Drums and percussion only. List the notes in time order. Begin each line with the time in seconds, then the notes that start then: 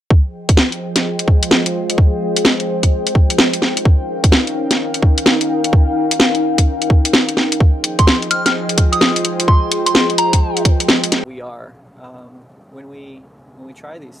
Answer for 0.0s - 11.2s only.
0.10 kick
0.49 kick, closed hi-hat
0.57 snare
0.72 closed hi-hat
0.96 snare, closed hi-hat
1.19 closed hi-hat
1.28 kick
1.43 closed hi-hat
1.51 snare
1.66 closed hi-hat
1.90 closed hi-hat
1.98 kick
2.36 closed hi-hat
2.45 snare
2.60 closed hi-hat
2.83 kick, closed hi-hat
3.07 closed hi-hat
3.15 kick
3.30 closed hi-hat
3.38 snare
3.53 closed hi-hat
3.62 snare
3.77 closed hi-hat
3.85 kick
4.24 kick, closed hi-hat
4.32 snare
4.47 closed hi-hat
4.71 snare, closed hi-hat
4.94 closed hi-hat
5.03 kick
5.18 closed hi-hat
5.26 snare
5.41 closed hi-hat
5.64 closed hi-hat
5.73 kick
6.11 closed hi-hat
6.20 snare
6.35 closed hi-hat
6.58 kick, closed hi-hat
6.82 closed hi-hat
6.90 kick
7.05 closed hi-hat
7.13 snare
7.29 closed hi-hat
7.37 snare
7.52 closed hi-hat
7.60 kick
7.84 closed hi-hat
7.99 kick, closed hi-hat
8.07 snare
8.22 closed hi-hat
8.31 closed hi-hat
8.46 snare, closed hi-hat
8.69 closed hi-hat
8.78 kick, closed hi-hat
8.93 closed hi-hat
9.01 snare
9.16 closed hi-hat
9.25 closed hi-hat
9.40 closed hi-hat
9.48 kick
9.72 closed hi-hat
9.86 closed hi-hat
9.95 snare
10.10 closed hi-hat
10.18 closed hi-hat
10.33 kick, closed hi-hat
10.57 closed hi-hat
10.65 kick, closed hi-hat
10.80 closed hi-hat
10.89 snare
11.04 closed hi-hat
11.12 snare, closed hi-hat